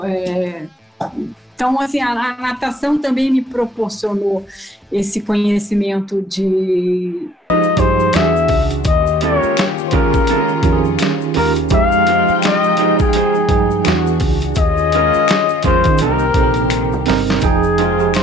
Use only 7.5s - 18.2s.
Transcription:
Already playing: horn section D#3 C4 F4, fretless electric bass F3, tine electric piano F3 G#3 D#4 F4 G4 G#4, string section F3 D#4 F4, clean electric guitar G#3 D#4 G4 C5, muted trumpet D#5
7.63 shaker
7.77 fretless electric bass G2, tine electric piano F3 D#4 G4 G#4, muted trumpet C5, kick, closed hi-hat, shaker
8.00 shaker
8.13 fretless electric bass E2, horn section D3 B3 G#4, tine electric piano E3 D4 F#4 G4, string section E3 D4 F#4, muted trumpet E5, finger snap, snare, closed hi-hat, shaker
8.22 tine electric piano G#4
8.36 shaker
8.48 fretless electric bass C#2, kick, open hi-hat, shaker
8.70 closed hi-hat, shaker
8.84 fretless electric bass D#2, horn section C#3 A#3 G4, string section D#3 C#4 F4, muted trumpet D#5, kick, closed hi-hat, shaker
9.07 shaker
9.21 clean electric guitar G3 C4 E4 A4, muted trumpet C#5, closed hi-hat
9.36 clean electric guitar G#3 C#4 F4 A#4
9.43 muted fretless electric bass stroke, shaker
9.57 finger snap, muted clean electric guitar stroke, snare, closed hi-hat, shaker
9.78 shaker
9.88 tine electric piano D#3, muted trumpet C5, closed hi-hat
9.93 clean electric guitar G#3 C#4 F4 A#4, tine electric piano C#4 F4 G#4, muted trumpet A#4, kick
10.14 kick, shaker
10.27 clean electric guitar G#3 C#4 F4 A#4, closed hi-hat, shaker
10.48 shaker
10.63 fretless electric bass F2, tine electric piano D#3 C#4 F4 G4, kick, closed hi-hat, shaker
10.73 tine electric piano G#4
10.85 shaker
10.99 finger snap, snare, closed hi-hat, shaker
11.21 shaker
11.34 fretless electric bass D#2, tine electric piano D#3 C#4 F4 G4, clean electric guitar G#3 C#4 F4 A#4, muted trumpet A#4, open hi-hat, shaker
11.55 closed hi-hat, shaker
11.69 fretless electric bass F2, horn section C3 G#3 F4, tine electric piano F3 G#3 D#4 G4, string section F3 D#4 G5, muted trumpet F5, kick, closed hi-hat, shaker
11.92 shaker
12.07 clean electric guitar G#3 D#4 G4 C5, closed hi-hat
12.28 muted fretless electric bass stroke, shaker
12.42 muted trumpet D#5, finger snap, muted clean electric guitar stroke, snare, closed hi-hat, shaker
12.64 shaker
12.77 tine electric piano F3 D#4 G#4 G5, clean electric guitar G#3 D#4 G4, closed hi-hat
12.81 clean electric guitar C5
12.99 muted trumpet G#4, kick, shaker
13.13 clean electric guitar G#3 D#4 G4 C5, closed hi-hat, shaker
13.34 shaker
13.49 fretless electric bass G2, tine electric piano F3 D#4 G#4 G5, kick, closed hi-hat, shaker
13.71 shaker
13.85 fretless electric bass E2, horn section D3 B3 F#4, tine electric piano E3 D4 F#4 G#4, string section E3 D4 F#4, finger snap, snare, closed hi-hat, shaker
14.07 shaker
14.20 fretless electric bass C#2, kick, open hi-hat, shaker
14.41 closed hi-hat, shaker
14.55 fretless electric bass D#2, string section D#3 C#4 F4, horn section F3 C#4 G#4, muted trumpet D#5, kick, closed hi-hat, shaker
14.77 shaker
14.92 clean electric guitar G#3 C#4 F4 A#4, closed hi-hat
15.14 muted fretless electric bass stroke, shaker
15.28 finger snap, muted clean electric guitar stroke, snare, closed hi-hat, shaker
15.49 shaker
15.63 fretless electric bass F2, tine electric piano D#3 C#4 F4 G#4, clean electric guitar G#3 C#4 F4, muted trumpet C5, kick, closed hi-hat, shaker
15.67 clean electric guitar A#4
15.84 fretless electric bass D#3, kick, closed hi-hat, shaker
15.98 fretless electric bass C2, string section D#3 A#3 C4 G4, horn section D#3 C4 G4, clean electric guitar G3, closed hi-hat, shaker
16.02 clean electric guitar C4 D#4 A#4, muted trumpet A#4
16.19 shaker
16.34 fretless electric bass A#1, tine electric piano C3 C4 D#4 A4, kick, closed hi-hat, shaker
16.44 tine electric piano A#4
16.54 closed hi-hat, shaker
16.70 finger snap, closed hi-hat, shaker
16.92 fretless electric bass C2, shaker
17.06 fretless electric bass G1, tine electric piano C3 C4 D#4 A#4, snare, open hi-hat
17.27 snare, shaker
17.41 fretless electric bass F1, tine electric piano F3 D#4 G#4 G5, muted trumpet G#4, kick, closed hi-hat, shaker
17.63 shaker
17.78 horn section C3 G#3 F4, clean electric guitar G#3 D#4 G4 C5, closed hi-hat
17.99 tine electric piano F3 D#4 G4 G#4, shaker
18.14 muted trumpet C5, finger snap, muted clean electric guitar stroke, snare, closed hi-hat, shaker

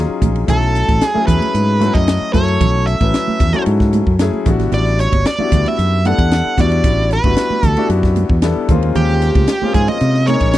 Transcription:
Already playing: grand piano F#3 C#4 D#4 F4 G#4
0.10 muted fingered electric bass stroke
0.22 fingered electric bass A#1, kick, hi-hat pedal, ride, high conga, low conga
0.36 ride
0.47 fingered electric bass B1, grand piano F#3 A3 C#4 E4 A4, lead electric guitar A4, kick, hi-hat pedal, ride, low conga
0.75 snare, hi-hat pedal, ride
0.89 fingered electric bass A1, kick, ride, high conga
1.01 snare, hi-hat pedal, ride
1.06 lead electric guitar G#4
1.14 grand piano F#3 A3 C#4 E4 G#4, muted fingered electric bass stroke, high conga
1.27 fingered electric bass E2, lead electric guitar B4, kick, hi-hat pedal, ride, low conga
1.41 ride, high conga
1.54 fingered electric bass G#2, hi-hat pedal, ride
1.80 grand piano F#3 A3 C#4 E4 F#4, hi-hat pedal, ride, high conga
1.94 fingered electric bass F#2, lead electric guitar D#5, kick, ride
2.08 snare, hi-hat pedal, ride
2.21 muted fingered electric bass stroke
2.33 fingered electric bass F#2, grand piano F#3 A3 C#4 E4 A4, lead electric guitar C#5, kick, hi-hat pedal, ride, high conga
2.48 ride
2.61 fingered electric bass B1, kick, hi-hat pedal, ride, low conga
2.87 lead electric guitar E5, hi-hat pedal, ride
3.01 fingered electric bass A1, grand piano F#3 A3 C#4 E4 B4, kick, ride, high conga
3.14 snare, hi-hat pedal, ride
3.28 muted fingered electric bass stroke, high conga
3.40 fingered electric bass E2, kick, hi-hat pedal, ride, low conga
3.53 grand piano F#3 C#4 E4 F#4 A4, ride, high conga
3.66 fingered electric bass G#2, hi-hat pedal, ride
3.80 kick, snare
3.93 hi-hat pedal, ride, high conga
4.07 fingered electric bass F#2, kick
4.19 grand piano F#3 A3 C#4 E4 G#4, snare, hi-hat pedal, ride
4.33 muted fingered electric bass stroke, high conga
4.45 fingered electric bass A1, grand piano G3 B3 D4 E4 F#4, kick, hi-hat pedal, ride, low conga
4.59 snare, ride, low conga
4.72 fingered electric bass A1, lead electric guitar D5, hi-hat pedal, ride, low conga
4.86 snare
4.99 lead electric guitar C#5, hi-hat pedal, ride
5.12 fingered electric bass G1, kick, ride, high conga
5.25 lead electric guitar D5, snare, hi-hat pedal, ride
5.39 grand piano G3 B3 D4 E4 F#4, muted fingered electric bass stroke, high conga
5.52 fingered electric bass D2, kick, hi-hat pedal, ride, low conga
5.66 lead electric guitar E5, ride, high conga
5.79 fingered electric bass F#2, hi-hat pedal, ride
6.05 grand piano G3 B3 D4 E4 A4, lead electric guitar F#5, hi-hat pedal, ride, high conga
6.18 fingered electric bass E2, kick, ride
6.32 snare, hi-hat pedal, ride
6.46 muted fingered electric bass stroke
6.57 fingered electric bass E2, grand piano G3 B3 D4 E4 F#4, lead electric guitar D5, kick, hi-hat pedal, ride, high conga, low conga
6.72 ride
6.84 fingered electric bass A1, kick, hi-hat pedal, ride, low conga
7.11 lead electric guitar B4, hi-hat pedal, ride
7.24 fingered electric bass G1, grand piano G3 B3 D4 E4 F#4, kick, ride, high conga
7.37 snare, hi-hat pedal, ride
7.50 muted fingered electric bass stroke, high conga
7.63 fingered electric bass D2, kick, hi-hat pedal, ride, low conga
7.67 lead electric guitar A4
7.77 grand piano B3 D4 E4 F#4 G4, ride, high conga
7.89 fingered electric bass F#2, hi-hat pedal, ride
8.03 kick, snare
8.16 hi-hat pedal, ride, high conga
8.29 fingered electric bass E2, kick
8.42 grand piano G3 B3 D4 E4 A4, snare, hi-hat pedal, ride
8.57 muted fingered electric bass stroke
8.69 fingered electric bass D#2, grand piano G#3 A#3 C4 C#4 F4, kick, hi-hat pedal, ride, high conga, low conga
8.83 ride
8.95 fingered electric bass D#2, lead electric guitar G4, hi-hat pedal, ride, low conga
9.09 snare
9.22 hi-hat pedal, ride
9.35 fingered electric bass C#2, kick, ride, high conga
9.48 snare, hi-hat pedal, ride
9.62 grand piano G#3 A#3 C4 C#4 F4, muted fingered electric bass stroke, high conga
9.74 fingered electric bass G#2, lead electric guitar G#4, kick, hi-hat pedal, ride, low conga
9.88 lead electric guitar D#5, ride, high conga
10.01 fingered electric bass C3, hi-hat pedal, ride
10.15 snare
10.27 grand piano G#3 A#3 C#4 D#4, lead electric guitar C#5, hi-hat pedal, ride, high conga
10.40 fingered electric bass A#1, kick, ride
10.53 snare, hi-hat pedal, ride

